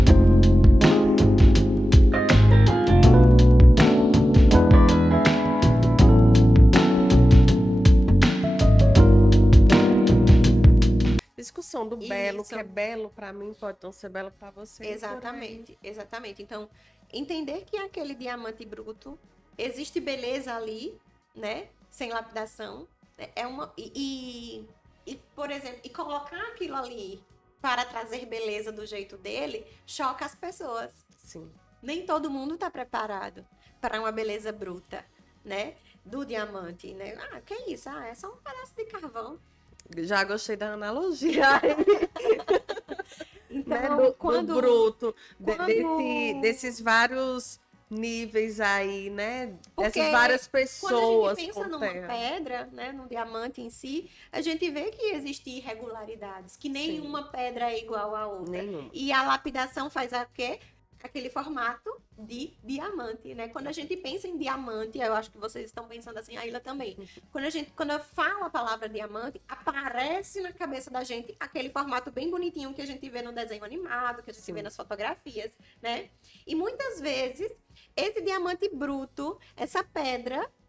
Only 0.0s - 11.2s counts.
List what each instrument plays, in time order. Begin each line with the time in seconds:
0.07 upright bass F1, tine electric piano G#3 C4 D#4 F4 C5, kick, closed hi-hat, muted conga
0.43 closed hi-hat
0.64 kick
0.81 tine electric piano G#3 C4 D#4 F4 G4, finger snap, snare, closed hi-hat, muted conga, high conga
0.91 tine electric piano G#4
1.04 muted upright bass stroke
1.18 upright bass G1, closed hi-hat, high conga, low conga
1.38 kick, snare, closed hi-hat
1.55 closed hi-hat, muted conga, high conga
1.77 muted conga
1.92 kick, closed hi-hat
2.13 clean electric guitar C5 D#5
2.29 clean electric guitar G#4 C5, finger snap, snare, closed hi-hat, muted conga
2.33 upright bass G#1
2.51 clean electric guitar G4 A#4, muted conga, high conga
2.66 clean electric guitar F4 G#4, closed hi-hat, high conga, low conga
2.87 upright bass F1, clean electric guitar D4 F4, closed hi-hat, high conga
3.03 upright bass B1, tine electric piano A3 B3 D4 F#4, kick, closed hi-hat, muted conga
3.07 tine electric piano A4
3.14 tine electric piano B4
3.24 muted conga
3.39 closed hi-hat
3.60 kick
3.77 tine electric piano A3 B3 C#4 F#4, finger snap, snare, closed hi-hat, muted conga, high conga
3.82 tine electric piano A4
3.86 tine electric piano D4
3.98 muted upright bass stroke, muted conga
4.14 upright bass C#2, closed hi-hat, high conga, low conga
4.34 kick, snare, closed hi-hat
4.51 upright bass E2, tine electric piano G#3 B3 D4 E4, closed hi-hat, high conga
4.55 tine electric piano B4
4.71 clean electric guitar B4 D5, kick
4.89 clean electric guitar G#4 B4, closed hi-hat
5.11 clean electric guitar E4 G#4
5.25 finger snap, snare, closed hi-hat
5.45 muted conga, high conga
5.62 upright bass A#1, closed hi-hat, high conga, low conga
5.82 closed hi-hat, high conga
5.99 upright bass A1, tine electric piano F#3 B3 C#4 E4, kick, closed hi-hat, muted conga
6.03 tine electric piano G#4
6.09 tine electric piano A4
6.19 muted conga
6.35 closed hi-hat
6.56 kick
6.73 tine electric piano F#3 B3 C#4 E4, finger snap, snare, closed hi-hat, muted conga, high conga
6.77 tine electric piano A4
6.94 muted upright bass stroke, muted conga
7.10 upright bass B1, closed hi-hat, high conga, low conga
7.31 kick, snare, closed hi-hat
7.48 upright bass A1, closed hi-hat, high conga
7.85 kick, closed hi-hat
8.08 upright bass F#1
8.22 finger snap, snare, closed hi-hat, muted conga
8.43 tine electric piano E5, muted conga, high conga
8.59 upright bass G#1, tine electric piano D#5, closed hi-hat, high conga, low conga
8.79 tine electric piano C#5, closed hi-hat, high conga
8.95 upright bass G1, tine electric piano G3 B3 D#4 F4, kick, closed hi-hat, muted conga
9.00 tine electric piano A#4
9.32 closed hi-hat
9.53 kick, closed hi-hat
9.70 tine electric piano G3 A#3 D#4 F4 A#4, finger snap, snare, closed hi-hat, muted conga, high conga
9.77 tine electric piano B3
9.92 muted upright bass stroke, muted conga
10.07 upright bass A#1, closed hi-hat, high conga, low conga
10.27 kick, snare, closed hi-hat
10.44 closed hi-hat, high conga
10.64 kick, muted conga
10.82 closed hi-hat
11.00 closed hi-hat
11.05 snare